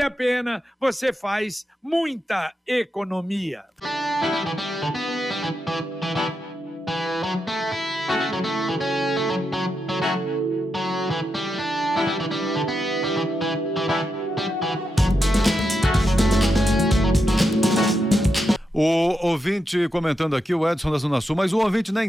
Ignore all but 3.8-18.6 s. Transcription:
Already playing: D4 E4 G4 B4 E5
3.85 D4
4.22 G3 B3 D4 E4
4.33 G3
4.46 E3
4.58 G3
4.82 D3
4.95 B3
5.30 G3
5.43 E3
5.67 E3
6.02 E3
6.15 E3 G3 B3 D4 E4
6.88 E3
7.23 F#3 C#4 E4 F#4 A4
7.48 A3
7.72 E4
8.09 A3 C#4 E4 F#4
8.20 A3
8.33 F#3
8.44 A3
8.68 E3
8.81 C#4
9.16 A3
9.29 F#3
9.53 F#3
9.89 F#3
10.02 F#3 A3 C#4 E4 F#4
10.75 F#3
11.10 E3 D4 G4 B4 E5
11.34 G3
11.58 D4
11.96 G3 B3 D4 E4
12.07 G3
12.20 E3
12.31 G3
12.55 D3
12.68 B3
13.04 G3
13.17 E3
13.41 E3
13.76 E3
13.89 E3 G3 B3 D4 E4
14.01 swell
14.38 G3
14.62 E3
14.97 F#1 F#3 A3 C#4 E4 F#4 C#5, kick, closed hi-hat
15.11 muted conga
15.22 A3, closed hi-hat
15.34 snare, closed hi-hat
15.45 E4, snare, clap, closed hi-hat, low conga
15.59 snare, muted conga, high conga
15.70 closed hi-hat
15.83 A3 C#4 E4 F#4, kick, closed hi-hat
15.94 F#1 A3, kick, closed hi-hat, open hi-hat
16.07 F#3, closed hi-hat
16.18 A3, snare, closed hi-hat
16.31 snare, closed hi-hat
16.42 E3, snare, clap, closed hi-hat
16.55 C#4, snare, closed hi-hat
16.67 snare, closed hi-hat
16.79 closed hi-hat, low conga
16.91 F#1 A3, kick, closed hi-hat
17.04 F#3
17.15 kick, closed hi-hat
17.28 F#3, snare, closed hi-hat
17.39 snare, clap, closed hi-hat, low conga
17.52 muted conga
17.63 F#3, snare, closed hi-hat
17.70 snare, closed hi-hat
17.76 F#3 A3 C#4 E4 F#4, snare, closed hi-hat
17.82 snare, closed hi-hat
17.87 closed hi-hat
18.11 snare, closed hi-hat, high conga
18.24 kick, closed hi-hat
18.36 clap, closed hi-hat
18.49 F#3, snare

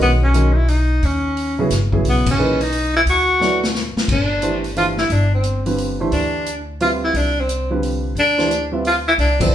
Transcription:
Already playing: D#3 G#3 C#4 F#4 A#4
0.00 B1 B3, open hi-hat
0.23 C#4
0.34 D#3 G#3 C#4 F#4 A#4, closed hi-hat
0.53 D#4 E4
0.68 D#4, open hi-hat
1.02 D#2 C#4, open hi-hat
1.37 open hi-hat
1.59 C#3 F#3 B3 E4 G#4
1.70 G1, snare, closed hi-hat
1.92 C#3 F#3 B3 E4 G#4, kick
2.04 B1, open hi-hat
2.09 B3
2.26 kick, crash
2.31 C#4
2.38 E3 A#3 D#4 G#4 B4
2.61 D#4, open hi-hat
2.72 open hi-hat
2.96 E4
3.06 D2 F#4, open hi-hat
3.40 F#3 B3 E4 A4 D5, snare
3.63 snare
3.75 snare
3.96 muted upright bass stroke, snare
4.08 G1 D4, kick, crash
4.42 E3 A3 D4 G4 C5, closed hi-hat
4.64 open hi-hat
4.76 E3 A3 D4 F4 G4 C5, open hi-hat
4.97 E4, snare
5.10 G1 D4, open hi-hat
5.34 C4
5.44 closed hi-hat
5.66 D3 G3 C4 F4 B4, open hi-hat
5.78 open hi-hat
6.00 E3 A3 D4 G4 C5
6.12 D2 D4, open hi-hat
6.46 closed hi-hat
6.80 G3 C4 F4 B4 E5, open hi-hat
7.04 E4
7.14 C2 D4, open hi-hat
7.40 C4
7.49 closed hi-hat
7.70 D3 G3 C4 F4 B4
7.83 open hi-hat
8.15 D2 D4, open hi-hat
8.38 E3 A3 D4 G4 C5, snare
8.51 closed hi-hat
8.72 G3 C4 F4 B4 E5
8.85 F4, open hi-hat
9.08 E4
9.18 C2 D4, open hi-hat
9.40 F3 B3 C4 E4 A4 D5, kick, crash

